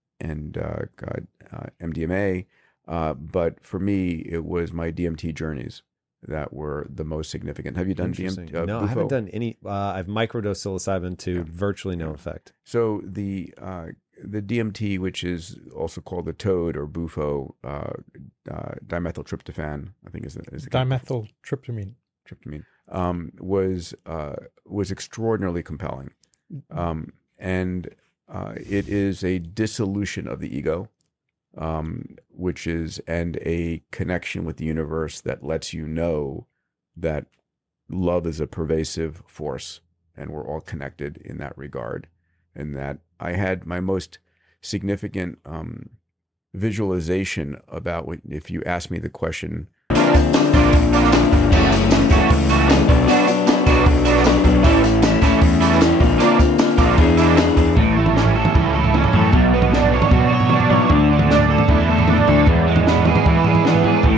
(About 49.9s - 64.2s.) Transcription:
49.94 A#2 D3 F3 A#3 C4 D4 F4, open hi-hat, tambourine
50.14 F3 C4 D4, muted overdriven electric guitar stroke, kick, open hi-hat, tambourine
50.33 D3 F3 C4 D4, muted overdriven electric guitar stroke, snare, open hi-hat, tambourine
50.53 A#1 D3 F3 A#3 C4 D4 F4, kick, open hi-hat, tambourine
50.73 A#1, muted overdriven electric guitar stroke, kick, open hi-hat, tambourine
50.93 D3 A#3 D4 F4, open hi-hat, tambourine
51.04 snare
51.11 A#2 D3 F3 C4 D4, muted overdriven electric guitar stroke, snare, open hi-hat, tambourine
51.31 G1 F3 C4 D4, muted overdriven electric guitar stroke, kick, open hi-hat, tambourine
51.50 F#1 F#2 C#3 E3 F#3 A3 C#4 F#4, kick, crash, tambourine
51.70 E3 A3 C#4, muted overdriven electric guitar stroke, open hi-hat, tambourine
51.89 C#3 E3 A3 C#4, muted overdriven electric guitar stroke, snare, open hi-hat, tambourine
52.09 F#1 E3 F#3 A3 C#4 F#4, kick, open hi-hat, tambourine
52.28 C#2, muted overdriven electric guitar stroke, kick, open hi-hat, tambourine
52.49 F#3 A3 C#4 F#4, open hi-hat, tambourine
52.67 F#2 C#3 E3 A3 C#4, muted overdriven electric guitar stroke, open hi-hat, tambourine
52.71 snare
52.87 B1 B2 F#3 B3 D4, muted overdriven electric guitar stroke, kick, open hi-hat, tambourine
53.07 B2 F#3 B3 D4 F#4, open hi-hat, tambourine
53.27 F#3 B3 D4, muted overdriven electric guitar stroke, open hi-hat, tambourine
53.47 B2 F#3 B3 D4, muted overdriven electric guitar stroke, snare, open hi-hat, tambourine
53.66 B1 F#3 B3 D4 F#4, kick, open hi-hat, tambourine
53.86 B1, muted overdriven electric guitar stroke, kick, open hi-hat, tambourine
54.05 F#3 B3 D4 F#4, open hi-hat, tambourine
54.17 snare
54.24 B2 F#3 B3 D4, muted overdriven electric guitar stroke, snare, open hi-hat, tambourine
54.44 B1 F#3 B3 D4, muted overdriven electric guitar stroke, kick, open hi-hat, tambourine
54.63 A1 A2 E3 A3 C#4 E4, kick, open hi-hat, tambourine
54.82 C#4 E4, muted overdriven electric guitar stroke, open hi-hat, tambourine
54.86 A3
55.02 E3 A3 C#4 E4, muted overdriven electric guitar stroke, snare, open hi-hat, tambourine
55.21 A1 E3 A3 C#4 E4, kick, open hi-hat, tambourine
55.41 E2, muted overdriven electric guitar stroke, kick, open hi-hat, tambourine
55.61 E3 A3 C#4 E4, open hi-hat, tambourine
55.72 snare
55.80 A2 E3 A3 C#4 E4, muted overdriven electric guitar stroke, snare, open hi-hat, tambourine
56.00 A#1 A#2 D3 A#3 C4 F4, muted overdriven electric guitar stroke, kick, open hi-hat, tambourine
56.18 A#2 D3 A#3 C4 D4 F4, open hi-hat, tambourine
56.39 A#3 C4 F4, muted overdriven electric guitar stroke, kick, open hi-hat, tambourine
56.58 D3 A#3 C4 F4, muted overdriven electric guitar stroke, snare, open hi-hat, tambourine
56.78 A#1 D3 A#3 C4 D4 F4, kick, open hi-hat, tambourine
56.97 E2 E3 B3 D4 G#4, muted overdriven electric guitar stroke, kick, open hi-hat, tambourine
57.17 E3 G#3 D4 E4, open hi-hat, tambourine
57.36 E3 B3 D4 G#4, muted overdriven electric guitar stroke, snare, open hi-hat, tambourine
57.56 E2 B3 D4 G#4, muted overdriven electric guitar stroke, kick, open hi-hat, tambourine
57.76 A1 A2 E3 A3, kick, floor tom
57.96 A2 E3 A3
58.06 floor tom, mid tom
58.16 A2 E3 C#4, snare
58.25 floor tom
58.35 A2 E3 A4
58.45 floor tom, mid tom
58.54 C#2 A2 E3 E4, kick, floor tom
58.74 A2 E3 A4
58.84 floor tom
58.94 A2 E3 C#4, mid tom
59.04 floor tom
59.13 F#2 A2 E3 A3 A4, floor tom
59.32 B1 B2 F#3 B3, kick, floor tom
59.53 B2 F#3 B3
59.62 floor tom, mid tom
59.72 B2 F#3 D4, snare
59.82 floor tom
59.92 B2 F#3 C#5
60.02 floor tom, mid tom
60.11 B2 F#3 F#4, kick, floor tom
60.30 B2 F#3 C#5
60.40 floor tom
60.50 B2 F#3 D4, mid tom
60.60 floor tom
60.69 B2 F#3 B3 C#5, floor tom
60.89 D2 D3 A3 D4, kick, floor tom
61.09 D3 A3
61.19 floor tom, mid tom
61.29 D3 A3 D4, snare
61.39 floor tom
61.50 D3 A3 A4
61.58 floor tom, mid tom
61.68 E2 D3 A3 E4, kick, floor tom
61.89 D3 A3 A4
61.99 floor tom
62.08 D3 A3 D4, mid tom
62.18 floor tom
62.27 D2 D3 A3 D4 A4, floor tom
62.46 E2 E3 G#3 B3, kick, floor tom
62.67 E3 G#3
62.76 floor tom, mid tom
62.86 E3 G#3 B3, snare
62.96 floor tom
63.05 E3 G#3 G#4, mid tom
63.16 floor tom, mid tom
63.25 E3 G#3 E4, kick, floor tom
63.44 E3 G#3 G#4, floor tom
63.55 floor tom
63.65 E3 G#3 B3, snare, mid tom
63.74 floor tom
63.84 E3 G#3 B3 G#4, floor tom
64.03 A1 A2 E3 A3, kick, floor tom

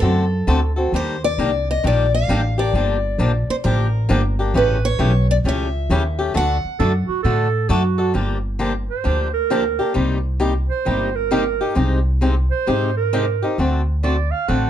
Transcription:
0.00 F#2 D3 A3 C4 F#4 A4
0.47 D2 D3 A3 C4 F#4 A4
0.76 C4 F#4 A4
0.92 D#2 D#3 G3 A#3 D4 G4 C5
1.24 D5
1.38 C2 D#3 G3 A#3 D4 G4
1.71 D#5
1.83 A#1 D#3 G3 A#3 D4 G4 D5
2.14 F5
2.28 A1 D#3 G3 A#3 D4 G4
2.58 A#3 D4 G4 D5
2.73 G1 D3 F3 A#3 D4 G4
3.18 A#1 D3 F3 A#3 D4 G4
3.48 C5, muted upright bass stroke
3.64 A1 D3 F3 A#3 D4 G4 A#4
4.09 G1 D3 F3 A#3 D4 G4
4.39 A#3 D4 G4
4.54 A1 C#3 E3 A3 C#4 G4 B4
4.85 C#5
4.99 B1 C#3 E3 A3 C#4 G4
5.31 D5
5.44 C#2 C#3 E3 A3 C#4 G4
5.48 E5
5.90 D#2 C#3 E3 A3 C#4 G4
6.19 A3 C#4 G4
6.34 D2 D3 A3 D4 F#4 A4 F#5
6.64 muted upright bass stroke
6.79 F#2 D3 A3 D4 F#4 A4
7.08 F#4, muted upright bass stroke
7.23 A2 D3 A3 D4 F#4 A4
7.69 F#2 D3 A3 D4 F#4 A4
7.98 D4 F#4 A4
8.14 G1 D3 F3 A#3 D4 G4
8.59 D3 F3 A#3 D4 G4
8.90 C5
9.04 D2 D3 F3 A#3 D4 G4
9.34 A#4
9.50 D3 F3 A#3 D4 G4
9.79 A#3 D4 G4
9.94 C2 C3 G3 A#3 D#4 G4
10.40 C3 G3 A#3 D#4 G4
10.69 C5
10.85 G1 C3 G3 A#3 D#4 G4
11.16 A#4
11.31 C3 G3 A#3 D#4 G4
11.61 A#3 D#4 G4
11.75 C2 C3 G#3 C4 D#4 G4
12.21 C3 G#3 C4 D#4 G4
12.51 C5
12.67 G#2 C3 G#3 C4 D#4 G4
12.97 A#4
13.13 C3 G#3 C4 D#4 G4
13.42 C4 D#4 G4
13.58 D2 D3 A3 C4 F#4 A4
14.03 D3 A3 C4 F#4 A4 D5
14.32 F5
14.48 A1 D3 A3 C4 F#4 A4 F#5

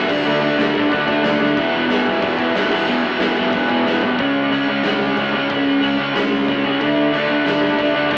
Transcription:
0.09 D2 D3 A3 D4 F#4, kick, crash
0.24 D2 D3 A3 D4, crash
0.42 D3 A3 D4
0.58 D2 D3 A3 D4 F#4, snare, crash
0.75 A2 D3 A3 D4, kick
0.92 D2 D3 A3 D4, kick, crash
1.07 D2 D3 A3 D4 F#4, kick
1.22 D2 A3 D4, snare, crash
1.26 D3
1.39 D2 D3 A3 D4
1.56 E1 E2 B2 E3 G#3 B3 E4, kick, crash
1.74 E2 B2 E3
1.89 E1 E2 B2 E3, snare, crash
2.06 B1 E2 B2 E3 G#3 B3 E4, kick
2.22 E1 E2 B2 E3, kick, crash
2.38 E1 E2 B2 E3, kick
2.54 E1 E2 B2 E3 G#3 B3 E4, snare, crash
2.70 E1 E2 B2 E3 G#3 B3 E4, kick, crash
2.86 E1 E2 B2 E3, crash
3.03 E2 B2 E3
3.19 E1 E2 B2 E3 G#3 B3 E4, snare, crash
3.36 B1 E2 B2 E3, kick
3.52 E1 E2 B2 E3, kick, crash
3.69 E1 E2 B2 E3 G#3 B3 E4, kick
3.86 E1 E2 B2 E3, snare
4.01 B1 E2 B2 E3, floor tom
4.18 C#2 C#3 G#3 C#4, kick, crash
4.35 C#2
4.50 C#2 C#3 G#3 C#4, crash
4.68 C#2 C#3 G#3 C#4
4.83 C#2 C#3 G#3 C#4, snare, crash
5.17 C#2 C#3 G#3 C#4, kick, crash
5.32 C#2 C#3 G#3 C#4
5.49 C#2 C#3 G#3 C#4, kick, crash
5.80 C#2 C#3 G#3 C#4, crash
5.98 C#2 C#3 G#3 C#4
6.13 C#2 C#3 G#3 C#4, snare, crash
6.33 C#2
6.48 C#2 C#3 G#3 C#4, kick, crash
6.64 C#3 G#3 C#4
6.80 D2 D3 A3 D4, kick, crash
6.97 D2
7.12 D2 D3 A3 D4, crash
7.28 D2 D3 A3 D4
7.44 D2 D3 A3 D4, snare, crash
7.78 D2 D3 A3 D4, kick, crash
7.95 D2 D3 A3 D4
8.11 D2 D3 A3 D4, kick, crash

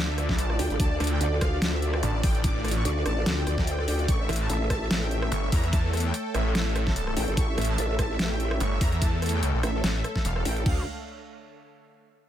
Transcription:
Already playing: D2 D3 D4 F4 A4
0.09 E5
0.18 D5, cross-stick, closed hi-hat
0.29 D5, kick, snare
0.38 A5, closed hi-hat
0.50 D5, cross-stick
0.59 D2 G5, open hi-hat
0.70 A1 D5, closed hi-hat
0.80 D2 A5, kick, closed hi-hat
0.91 D5
1.00 D2 D5, cross-stick, closed hi-hat
1.04 closed hi-hat
1.07 closed hi-hat
1.11 G5
1.21 D2 D5, closed hi-hat
1.32 D5
1.41 F5, kick, cross-stick, closed hi-hat
1.52 D5
1.62 D2 D5, snare, closed hi-hat
1.73 E5
1.82 D5, closed hi-hat
1.94 D5, cross-stick
2.03 A1 A5, closed hi-hat
2.14 D5
2.23 A1 G5, kick, open hi-hat
2.35 D5, closed hi-hat
2.44 D6, kick, closed hi-hat
2.55 D5
2.64 D5, cross-stick, closed hi-hat
2.68 closed hi-hat
2.71 closed hi-hat
2.76 C#6
2.85 D2 D5, closed hi-hat
2.96 D5
3.05 A1 A5, cross-stick, closed hi-hat
3.17 D5
3.26 D2 D5, snare, closed hi-hat
3.37 G5
3.47 D2 D5, cross-stick, closed hi-hat
3.58 D5, kick, snare
3.67 G5, closed hi-hat
3.78 D5, cross-stick
3.88 D2 G5, open hi-hat
3.99 D5, closed hi-hat
4.08 A1 A3 A4 C#5 E5 C#6, kick, closed hi-hat
4.20 E5
4.29 A1 E5, cross-stick, closed hi-hat
4.33 closed hi-hat
4.36 closed hi-hat
4.40 A5
4.50 A1 E5, closed hi-hat
4.61 E5
4.70 A5, kick, cross-stick, closed hi-hat
4.81 E5
4.91 A1 E5, snare, closed hi-hat
5.02 G5
5.11 E5, closed hi-hat
5.22 E5, cross-stick
5.32 G1 C#6, closed hi-hat
5.43 E5
5.52 E2 A#5, kick, open hi-hat
5.63 E5, closed hi-hat
5.73 A5, kick, closed hi-hat
5.84 A4
5.93 A4, cross-stick, closed hi-hat
5.97 closed hi-hat
6.00 closed hi-hat
6.05 G5
6.14 A4, closed hi-hat
6.25 A4
6.34 A1 E5, cross-stick, closed hi-hat
6.46 A4
6.55 A4, snare, closed hi-hat
6.66 E5
6.76 A4, cross-stick, closed hi-hat
6.87 A4, kick, snare
6.96 A5, closed hi-hat
7.07 A4, cross-stick
7.17 A1 G5, open hi-hat
7.28 G1 A4, closed hi-hat
7.37 A1 C#6, kick, closed hi-hat
7.48 E5
7.58 A1 E5, cross-stick, closed hi-hat
7.61 closed hi-hat
7.65 closed hi-hat
7.69 A5
7.78 A1 E5, closed hi-hat
7.90 E5
7.99 A5, kick, cross-stick, closed hi-hat
8.10 E5
8.19 A1 E5, snare, closed hi-hat
8.31 G5
8.40 E5, closed hi-hat
8.51 E5, cross-stick
8.60 G1 C#6, closed hi-hat
8.72 E5
8.81 E2 A#5, kick, open hi-hat
8.92 E5, closed hi-hat
9.02 A5, kick, closed hi-hat
9.13 A4
9.22 A4, cross-stick, closed hi-hat
9.26 closed hi-hat
9.29 closed hi-hat
9.34 G5
9.43 C#2 A4, closed hi-hat
9.54 A#1 A4
9.63 A1 E5, cross-stick, closed hi-hat
9.75 A4
9.84 A1 A4, snare, closed hi-hat
9.95 E5
10.04 A4, cross-stick, closed hi-hat
10.16 A4, kick, snare
10.25 E1 F5, closed hi-hat
10.36 A4, cross-stick
10.45 A1 G5, open hi-hat
10.57 A4, closed hi-hat
10.66 D2 D3 D4 A4 F5, kick, floor tom, crash

